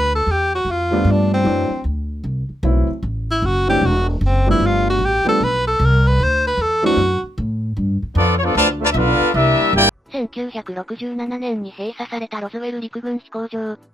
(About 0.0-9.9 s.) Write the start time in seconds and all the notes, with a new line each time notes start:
Already playing: D2 B4
0.15 A4
0.26 E2
0.31 G4
0.55 F#4
0.65 F2
0.71 F4
0.91 F3 G3 A3 B3 D4
1.05 G2
1.11 D4
1.34 C4
1.44 F#2 E3 F#3 A3 C4 D4
1.70 muted upright bass stroke
1.84 D2
2.24 C2
2.49 muted upright bass stroke
2.63 B1 E3 F#3 A3 C4 E4
2.89 muted upright bass stroke
3.03 A1
3.31 E4
3.42 F#1 F#4
3.67 E3 F#3 A3 C4 D4 G4
3.81 E1
3.86 F#4
4.10 A3
4.21 F#1
4.26 C4
4.46 F3 G3 A3 B3 D4
4.51 E4
4.60 G1
4.66 F4
4.90 F#4
4.99 A1
5.05 G4
5.24 F3 G3 A3 B3 D4, muted upright bass stroke
5.29 A4
5.40 B1 B4
5.67 A4
5.79 C2
5.85 A#4
6.07 B4
6.20 D2
6.24 C5
6.47 B4
6.57 E2
6.62 A4
6.82 E3 F#3 A3 C4 D4 F#4
6.96 F#2
7.22 muted upright bass stroke
7.38 A2
7.77 G2
8.02 muted upright bass stroke
8.15 F2 F3 B3 D4 F4 A4 D5
8.37 C#5
8.43 F3 B3 D4 F4 A4 D5
8.55 D2 D3 F3 A3 F4 B4 D5 A5
8.81 D3 F3 A3 F4 B4
8.85 D5 A5
8.92 B1 B3 D4 F4 E5
8.97 D4 A4 B4 F5
9.20 muted upright bass stroke
9.33 C2 G3 D4 E4 G4 A#4 D#5 E5
9.37 A#3
9.59 muted upright bass stroke
9.73 G1 A#3 E4 G4 A#4 D5 G5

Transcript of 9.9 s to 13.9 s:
1967年に閉鎖されたロズウェル陸軍飛行場、